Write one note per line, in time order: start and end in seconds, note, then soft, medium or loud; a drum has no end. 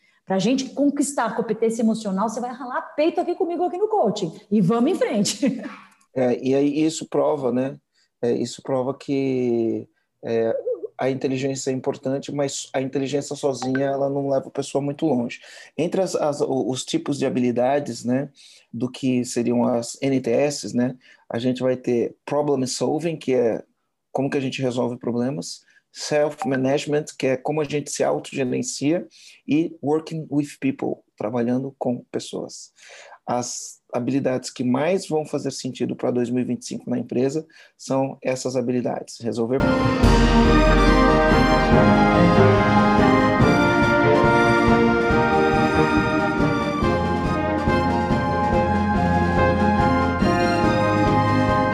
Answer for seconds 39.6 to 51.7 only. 39.60 39.80 D3 medium
39.60 39.81 G#3 medium
39.60 39.99 C4 medium
39.60 39.81 D4 medium
39.60 39.99 C6 loud
39.80 39.88 A#1 medium
39.80 39.89 A#2 medium
39.80 40.02 D#3 medium
39.80 39.88 G#3 medium
39.80 39.88 F4 medium
40.01 40.10 D#2 loud
40.01 40.23 D#3 medium
40.01 40.45 A#3 loud
40.01 41.68 A#3 medium
40.01 43.36 D#4 loud
40.01 43.36 D#4 medium
40.01 41.68 G4 medium
40.01 41.69 G4 medium
40.01 41.67 A#4 medium
40.01 43.36 D#5 medium
40.01 40.44 A#5 loud
40.01 concert bass drum medium
40.01 snare medium
40.01 crash medium
40.23 40.31 D#2 medium
40.23 40.32 D#3 medium
40.23 snare medium
40.35 snare medium
40.44 40.53 D#2 medium
40.44 40.54 D#3 medium
40.44 40.78 D#4 loud
40.44 40.77 D#6 loud
40.44 concert bass drum medium
40.44 snare medium
40.66 40.74 D#2 medium
40.66 40.87 D#3 medium
40.77 40.88 D4 medium
40.77 40.88 D6 loud
40.77 snare medium
40.87 41.09 C4 loud
40.87 41.33 D#5 medium
40.87 41.09 C6 loud
40.87 concert bass drum medium
40.87 snare medium
41.08 41.17 D#2 medium
41.08 41.18 D#3 medium
41.08 41.31 A#3 loud
41.08 41.16 A#5 loud
41.08 snare medium
41.20 snare medium
41.29 41.38 D#2 loud
41.29 41.50 D#3 loud
41.29 41.61 C4 medium
41.29 41.75 G5 loud
41.29 41.61 C6 loud
41.29 concert bass drum medium
41.29 snare medium
41.51 41.59 D#2 medium
41.51 41.60 D#3 medium
41.63 41.72 A#3 loud
41.63 41.73 A#5 loud
41.63 snare medium
41.72 41.80 G#1 loud
41.72 41.92 C3 medium
41.72 42.14 G#3 loud
41.72 43.40 C4 loud
41.72 43.37 G#4 medium
41.72 43.40 C5 medium
41.72 43.37 C5 loud
41.72 42.17 F5 loud
41.72 42.14 G#5 loud
41.72 concert bass drum medium
41.72 snare medium
41.93 42.01 G#1 medium
41.93 42.02 C3 medium
41.93 snare medium
42.14 42.23 G#1 medium
42.14 42.22 D#3 medium
42.14 42.23 F3 loud
42.14 42.57 D#5 medium
42.14 42.46 F5 loud
42.14 concert bass drum medium
42.14 snare medium
42.36 42.44 G#1 loud
42.36 42.55 C3 loud
42.47 42.57 G3 medium
42.47 42.58 G5 loud
42.57 42.99 G#3 loud
42.57 42.98 F5 loud
42.57 42.99 G#5 loud
42.57 concert bass drum medium
42.77 42.85 G#1 medium
42.77 42.85 D#3 medium
42.77 snare medium
42.98 43.06 G#1 loud
42.98 43.18 C3 loud
42.98 43.20 C4 loud
42.98 43.40 D#5 medium
42.98 43.20 C6 loud
42.98 concert bass drum medium
42.98 snare medium
43.19 43.27 G#1 medium
43.19 43.27 C3 medium
43.19 snare medium
43.39 43.47 A#1 loud
43.39 43.60 D3 medium
43.39 46.57 A#3 loud
43.39 45.07 D4 medium
43.39 43.80 D4 loud
43.39 45.06 F4 medium
43.39 46.57 A#4 medium
43.39 46.58 A#4 medium
43.39 46.57 A#4 medium
43.39 44.24 D5 medium
43.39 45.07 F5 medium
43.39 43.80 D6 loud
43.39 concert bass drum medium
43.39 snare medium
43.61 43.69 A#1 medium
43.61 43.70 F3 medium
43.61 snare medium
43.72 snare medium
43.81 43.89 A#1 medium
43.81 43.91 A#3 medium
43.81 44.14 D4 loud
43.81 43.91 D6 loud
43.81 concert bass drum medium
43.81 snare medium
44.02 44.10 A#1 medium
44.02 44.23 D3 medium
44.13 44.25 C4 medium
44.13 44.19 C6 loud
44.13 snare medium
44.24 44.67 D4 medium
44.24 44.66 F5 medium
44.24 44.66 D6 loud
44.24 concert bass drum medium
44.24 snare medium
44.45 44.53 A#1 medium
44.45 44.54 A#3 medium
44.45 snare medium
44.57 snare soft
44.67 44.75 A#1 medium
44.67 44.87 D3 medium
44.67 44.99 A#3 medium
44.67 45.12 F5 medium
44.67 44.99 A#5 loud
44.67 concert bass drum medium
44.67 snare medium
44.88 44.96 A#1 soft
44.88 44.96 F3 medium
45.00 45.04 D4 medium
45.00 45.10 D6 medium
45.00 snare medium
45.08 45.17 D#2 medium
45.08 45.30 D#3 medium
45.08 46.37 D#4 medium
45.08 46.58 G4 medium
45.08 46.60 G4 medium
45.08 46.58 G5 medium
45.08 46.61 G5 medium
45.08 46.40 D#6 loud
45.08 concert bass drum medium
45.08 snare medium
45.31 45.39 D#2 medium
45.31 45.40 G3 soft
45.31 snare medium
45.53 45.61 D#2 medium
45.53 45.62 A#3 soft
45.53 concert bass drum medium
45.53 snare medium
45.74 45.82 D#2 medium
45.74 45.95 D#3 medium
45.97 concert bass drum medium
46.17 46.25 D#2 medium
46.17 46.27 A#3 medium
46.17 snare medium
46.38 46.46 D#2 medium
46.38 46.60 D#3 medium
46.38 46.82 D4 medium
46.38 46.81 D6 loud
46.38 concert bass drum medium
46.38 snare medium
46.60 46.68 D#2 soft
46.60 46.70 G3 medium
46.60 snare medium
46.80 47.20 F2 medium
46.80 46.96 G#3 medium
46.80 46.92 G#3 medium
46.80 47.25 C4 medium
46.80 46.96 F4 medium
46.80 46.92 F4 medium
46.80 46.91 G#4 medium
46.80 46.90 C5 medium
46.80 50.17 C5 medium
46.80 46.98 C5 medium
46.80 50.17 G#5 medium
46.80 47.26 C6 medium
46.80 concert bass drum medium
46.80 snare medium
46.80 crash soft
47.04 47.13 G#3 soft
47.04 47.13 F4 soft
47.04 47.12 G#4 soft
47.04 47.12 C5 soft
47.04 snare medium
47.15 snare soft
47.24 47.62 F2 medium
47.24 47.34 G#3 medium
47.24 47.57 D#4 medium
47.24 47.35 F4 medium
47.24 47.33 G#4 soft
47.24 47.33 C5 soft
47.24 47.33 D#6 medium
47.24 concert bass drum medium
47.24 snare medium
47.47 47.55 G#3 soft
47.47 47.55 F4 medium
47.47 47.55 G#4 soft
47.47 47.55 C5 soft
47.57 47.68 D4 medium
47.57 47.62 D6 medium
47.57 snare medium
47.67 48.05 F2 medium
47.67 47.82 G#3 medium
47.67 47.76 G#3 medium
47.67 47.89 C4 medium
47.67 47.82 F4 medium
47.67 47.76 F4 soft
47.67 47.75 G#4 medium
47.67 47.75 C5 medium
47.67 47.83 C5 medium
47.67 48.12 F5 medium
47.67 47.89 C6 loud
47.67 concert bass drum medium
47.67 snare medium
47.89 47.98 G#3 soft
47.89 48.10 A#3 medium
47.89 47.97 F4 soft
47.89 47.98 G#4 soft
47.89 47.97 C5 soft
47.89 48.10 A#5 medium
47.89 snare medium
47.99 snare soft
48.09 48.47 F2 medium
48.09 48.18 G#3 soft
48.09 48.18 C4 medium
48.09 48.18 F4 soft
48.09 48.18 G#4 medium
48.09 48.18 C5 medium
48.09 48.54 D5 medium
48.09 48.42 C6 medium
48.09 concert bass drum medium
48.09 snare medium
48.31 48.39 G#3 soft
48.31 48.39 F4 medium
48.31 48.39 G#4 medium
48.31 48.39 C5 medium
48.42 48.52 A#3 medium
48.42 48.47 A#5 medium
48.42 snare medium
48.50 48.89 F2 medium
48.50 48.66 G#3 medium
48.50 48.60 G#3 medium
48.50 48.95 G#3 medium
48.50 48.66 F4 medium
48.50 48.60 F4 medium
48.50 48.61 G#4 medium
48.50 48.95 C5 medium
48.50 48.67 C5 medium
48.50 48.61 C5 medium
48.50 48.94 G#5 medium
48.50 concert bass drum medium
48.50 snare medium
48.72 48.80 G#3 soft
48.72 48.80 F4 medium
48.72 48.83 G#4 soft
48.72 48.83 C5 soft
48.72 snare soft
48.94 49.31 F2 medium
48.94 49.26 F3 medium
48.94 49.02 G#3 medium
48.94 49.02 F4 medium
48.94 49.03 G#4 medium
48.94 49.03 C5 medium
48.94 49.26 F5 medium
48.94 49.78 G#5 medium
48.94 concert bass drum medium
48.94 snare medium
49.15 49.23 G#3 medium
49.15 49.23 F4 medium
49.15 49.24 G#4 medium
49.15 49.25 C5 soft
49.27 49.37 G3 medium
49.27 49.37 G5 medium
49.35 49.73 F2 medium
49.35 49.43 G#3 medium
49.35 49.78 G#3 medium
49.35 49.52 G#3 medium
49.35 49.44 F4 medium
49.35 49.52 F4 medium
49.35 49.45 G#4 medium
49.35 49.52 C5 medium
49.35 49.46 C5 medium
49.35 49.79 G#5 medium
49.35 concert bass drum medium
49.58 49.66 G#3 medium
49.58 49.66 F4 medium
49.58 49.66 G#4 medium
49.58 49.67 C5 medium
49.58 snare medium
49.79 50.16 F2 medium
49.79 49.87 G#3 medium
49.79 50.00 C4 medium
49.79 49.88 F4 medium
49.79 49.87 G#4 medium
49.79 49.87 C5 medium
49.79 50.20 F5 medium
49.79 50.00 C6 medium
49.79 concert bass drum medium
49.79 snare medium
50.00 50.10 G#3 medium
50.00 50.10 F4 medium
50.00 50.08 G#4 medium
50.00 50.08 C5 medium
50.00 snare soft
50.20 50.58 G#1 medium
50.20 50.60 G#3 medium
50.20 50.29 G#3 medium
50.20 50.60 D#4 medium
50.20 50.30 D#4 medium
50.20 50.60 F4 medium
50.20 50.29 G#4 medium
50.20 51.74 C5 medium
50.20 50.29 C5 medium
50.20 50.61 C5 medium
50.20 50.65 D#5 medium
50.20 51.74 G#5 medium
50.20 50.60 F6 loud
50.20 concert bass drum medium
50.20 snare medium
50.42 50.51 G#3 medium
50.42 50.51 D#4 medium
50.42 50.50 G#4 medium
50.42 50.50 C5 medium
50.42 snare soft
50.53 snare soft
50.62 51.00 G#1 medium
50.62 51.04 G#3 medium
50.62 50.72 G#3 medium
50.62 51.04 D#4 medium
50.62 50.72 D#4 medium
50.62 51.05 D#4 medium
50.62 50.70 G#4 medium
50.62 50.70 C5 medium
50.62 51.05 C5 medium
50.62 51.06 D#6 medium
50.62 concert bass drum medium
50.62 snare medium
50.83 50.94 G#3 medium
50.83 50.93 D#4 medium
50.83 50.92 G#4 medium
50.83 50.91 C5 medium
50.96 snare soft
51.05 51.43 G#1 medium
51.05 51.74 G#3 medium
51.05 51.15 G#3 medium
51.05 51.69 C4 medium
51.05 51.74 D#4 medium
51.05 51.15 D#4 medium
51.05 51.13 G#4 medium
51.05 51.14 C5 medium
51.05 51.74 C5 medium
51.05 51.74 D#5 medium
51.05 51.70 C6 loud
51.05 concert bass drum medium
51.05 snare medium
51.26 51.36 G#3 medium
51.26 51.35 D#4 medium
51.26 51.35 G#4 soft
51.26 51.34 C5 soft
51.26 snare medium
51.38 snare soft
51.47 51.74 G#1 medium
51.47 51.56 G#3 medium
51.47 51.56 D#4 medium
51.47 51.56 G#4 medium
51.47 51.55 C5 soft
51.47 concert bass drum medium
51.47 snare medium
51.70 51.74 G#3 soft
51.70 51.74 A#3 medium
51.70 51.74 D#4 soft
51.70 51.74 G#4 soft
51.70 51.74 C5 soft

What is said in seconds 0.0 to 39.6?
Para a gente conquistar a competência emocional, você vai ralar peito aqui comigo aqui no coaching. E vamos em frente. É, e aí isso prova, né? É, isso prova que é, a inteligência é importante, mas a inteligência sozinha ela não leva a pessoa muito longe. Entre as, as, os tipos de habilidades, né, do que seriam as NTS, né, a gente vai ter problem solving, que é como que a gente resolve problemas, self-management, que é como a gente se autogerencia, e working with people, trabalhando com pessoas. As habilidades que mais vão fazer sentido para 2025 na empresa são essas habilidades: resolver